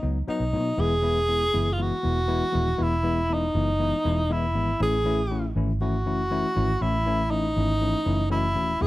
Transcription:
Already playing: D#4
0.02 C#2 F#3 B3 D#4
0.27 F#3 B3 D#4, muted fingered electric bass stroke
0.40 B1
0.52 B2 F#3 B3 D#4
0.77 E1 E3 G#3 B3 E4 G#4
1.02 E3 G#3 B3 E4
1.28 E3 G#3 B3 E4
1.53 F#1 E3 G#3 B3 E4
1.73 F4
1.77 E3 G#3 B3 E4
1.82 F#4
2.03 E1 E3 G#3 B3 E4
2.28 E3 G#3 B3 E4
2.52 D#1 E3 G#3 B3 E4
2.77 E1 E3 G#3 B3 E4
2.83 E4
3.03 E3 G#3 B3 E4
3.29 E3 G#3 B3 E4
3.33 D#4
3.55 F#1 E3 G#3 B3 E4
3.79 E3 G#3 B3 E4
4.04 E1 E3 G#3 B3 E4
4.30 E3 G#3 B3 E4
4.55 G#1 E3 G#3 B3 E4
4.80 A1 E3 A3 C#4 E4 G#4
5.04 E3 A3 C#4 E4
5.30 E3 A3 C#4 E4
5.56 G#1 E3 A3 C#4 E4
5.81 E3 A3 C#4 E4 F#4
6.06 F#1 E3 A3 C#4 E4
6.30 E3 A3 C#4 E4
6.56 G#1 E3 A3 C#4 E4
6.81 A1 E3 A3 C#4 E4
7.06 E3 A3 C#4 E4
7.30 E3 A3 C#4 D#4 E4
7.56 G#1 E3 A3 C#4 E4
7.81 E3 A3 C#4 E4
8.05 F#1 E3 A3 C#4 E4
8.30 E3 A3 C#4 E4 F#4
8.55 D#1 E3 A3 C#4 F#4
8.80 E1 E3 G#3 B3 E4 G#4

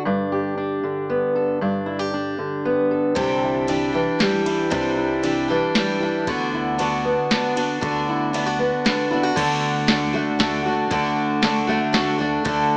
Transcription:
Already playing: D3
0.05 G2 D4
0.32 G4
0.58 D4
0.84 D3
1.10 B3
1.36 A4
1.61 G2 D4
1.86 E4
1.99 G4
2.14 D4
2.38 D3
2.65 B3
2.91 A4
3.15 C2 C3 E3 G3 D4 G4, kick, ride
3.44 E4
3.67 E3 G3 D4 G4, ride
3.93 E3 G3 D4 G4
4.19 E3 G3 D4 G4, snare, ride
4.46 E4, ride
4.70 C2 C3 E3 G3 D4 G4, kick, ride
4.98 E4
5.23 E3 G3 D4 G4, ride
5.48 E3 G3 D4 G4
5.75 E3 G3 D4 G4, snare, ride
6.00 G3 D4 E4 G4
6.27 D2 D3 B3 D4 F#4, kick, ride
6.54 E4
6.78 D3 B3 D4 F#4, ride
7.05 B3
7.30 D3 B3 D4 F#4, snare, ride
7.56 B3 D4 F#4, ride
7.81 D2 D3 B3 D4 F#4, kick, ride
8.09 E4
8.33 D3 B3 D4 E4 F#4, ride
8.46 F#4
8.59 B3
8.85 D3 B3 D4 F#4, snare, ride
9.11 B3 D4 E4 F#4
9.23 F#4
9.36 D2 D3 A3 D4 F#4, kick, crash, ride
9.87 D3 A3 D4 F#4, snare, ride
10.13 A3 D4 F#4
10.39 D2 D3 A3 D4 F#4, snare, ride
10.66 A3 D4 F#4
10.91 D2 D3 A3 D4 F#4, kick, ride
11.42 D3 A3 D4 F#4, snare, ride
11.67 A3 D4 F#4
11.93 D2 D3 A3 D4 F#4, snare, ride
12.18 A3 D4 F#4
12.45 D2 D3 A3 D4 F#4, kick, ride

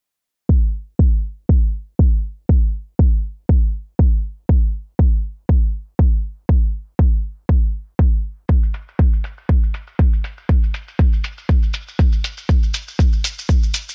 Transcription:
0.49 kick
0.99 kick
1.49 kick
1.99 kick
2.49 kick
2.99 kick
3.49 kick
3.99 kick
4.49 kick
4.99 kick
5.49 kick
5.99 kick
6.49 kick
6.99 kick
7.49 kick
7.99 kick
8.49 kick, maracas
8.63 maracas
8.74 open hi-hat, maracas
8.88 maracas
8.99 kick, maracas
9.13 maracas
9.24 open hi-hat, maracas
9.38 maracas
9.49 kick, maracas
9.63 maracas
9.74 open hi-hat, maracas
9.87 maracas
9.99 kick, maracas
10.13 maracas
10.24 open hi-hat, maracas
10.38 maracas
10.49 kick, maracas
10.64 maracas
10.74 open hi-hat, maracas
10.88 maracas
10.99 kick, maracas
11.13 maracas
11.24 open hi-hat, maracas
11.38 maracas
11.49 kick, maracas
11.63 maracas
11.74 open hi-hat, maracas
11.88 maracas
11.99 kick, maracas
12.12 maracas
12.24 open hi-hat, maracas
12.37 maracas
12.49 kick, maracas
12.63 maracas
12.74 open hi-hat, maracas
12.88 maracas
12.99 kick, maracas
13.13 maracas
13.24 open hi-hat, maracas
13.39 maracas
13.49 kick, maracas
13.63 maracas
13.74 open hi-hat, maracas
13.89 maracas

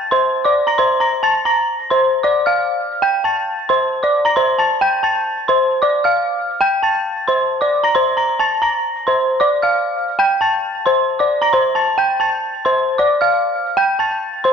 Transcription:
0.11 C5 C6
0.45 D5 D6
0.67 A#5 A#6
0.78 C5 C6
1.00 A#5 A#6
1.23 A5 A6
1.45 A#5 A#6
1.90 C5 C6
2.23 D5 D6
2.46 F5 F6
3.02 G5 G6
3.24 A5 A6
3.69 C5 C6
4.03 D5 D6
4.25 A#5 A#6
4.36 C5 C6
4.59 A5 A6
4.81 G5 G6
5.03 A5 A6
5.48 C5 C6
5.82 D5 D6
6.04 F5 F6
6.61 G5 G6
6.83 A5 A6
7.28 C5 C6
7.61 D5 D6
7.84 A#5 A#6
7.95 C5 C6
8.17 A#5 A#6
8.39 A5 A6
8.62 A#5 A#6
9.07 C5 C6
9.40 D5 D6
9.62 F5 F6
10.19 G5 G6
10.41 A5 A6
10.86 C5 C6
11.19 D5 D6
11.42 A#5 A#6
11.53 C5 C6
11.75 A5 A6
11.98 G5 G6
12.20 A5 A6
12.65 C5 C6
12.98 D5 D6
13.21 F5 F6
13.77 G5 G6
13.99 A5 A6
14.44 C5 C6

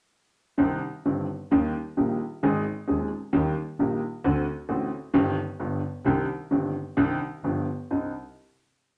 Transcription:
0.58 C2 C3 D#3 G3 C4 G4
1.05 G1 G2 D#3 G3 C4 G4
1.51 D#2 D#3 G3 A#3 G4
1.97 A#1 A#2 D#3 G3 A#3 G4
2.43 G#1 G#2 D#3 G#3 C4 G#4
2.88 D#1 D#2 D#3 G#3 C4 G#4
3.33 D#2 D#3 G3 A#3 G4
3.79 A#1 A#2 D#3 G3 A#3 G4
4.24 D2 D3 A3 C4 F#4
4.69 A1 A2 D3 A3 C4 F#4
5.14 G1 G2 D#3 G3 C4 G4
5.60 G1 G2 D3 G3 B3 G4
6.05 C2 C3 D#3 C4 D4 G4
6.51 G1 G2 D#3 C4 D4 G4
6.96 C2 C3 D#3 C4 D4 G4
7.43 G1 G2 F3 B3 D4 G4
7.91 C2 C4 D4 D#4

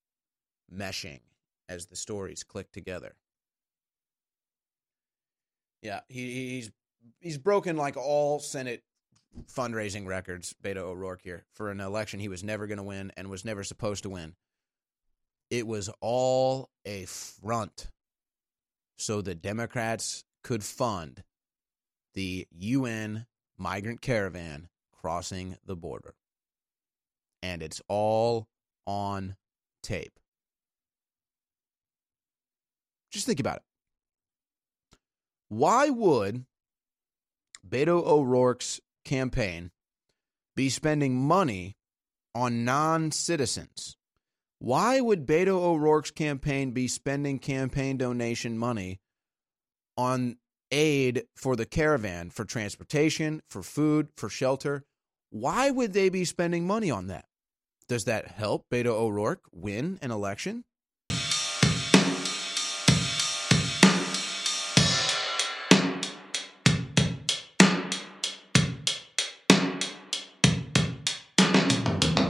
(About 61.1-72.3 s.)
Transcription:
61.31 ride
61.63 kick, ride
61.94 snare, ride
62.25 ride
62.57 ride
62.88 kick, ride
63.20 ride
63.51 kick, ride
63.83 snare, ride
64.14 ride
64.46 ride
64.77 kick, closed hi-hat, crash
65.09 closed hi-hat
65.39 closed hi-hat
65.71 snare, closed hi-hat
66.03 closed hi-hat
66.35 closed hi-hat
66.66 kick, closed hi-hat
66.97 kick, closed hi-hat
67.29 closed hi-hat
67.60 snare, closed hi-hat
67.92 closed hi-hat
68.24 closed hi-hat
68.55 kick, closed hi-hat
68.87 closed hi-hat
69.19 closed hi-hat
69.50 snare, closed hi-hat
69.81 closed hi-hat
70.13 closed hi-hat
70.44 kick, closed hi-hat
70.75 kick, closed hi-hat
71.07 closed hi-hat
71.38 snare, closed hi-hat
71.54 snare
71.70 closed hi-hat, high tom
71.86 mid tom
72.02 closed hi-hat, mid tom
72.17 floor tom

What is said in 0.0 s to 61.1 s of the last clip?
meshing as the stories click together. Yeah, he, he's he's broken like all Senate fundraising records, Beto O'Rourke here, for an election he was never going to win and was never supposed to win. It was all a front so the Democrats could fund the UN migrant caravan crossing the border. And it's all on tape. Just think about it. Why would Beto O'Rourke's campaign be spending money on non citizens? Why would Beto O'Rourke's campaign be spending campaign donation money on aid for the caravan, for transportation, for food, for shelter? Why would they be spending money on that? Does that help Beto O'Rourke win an election?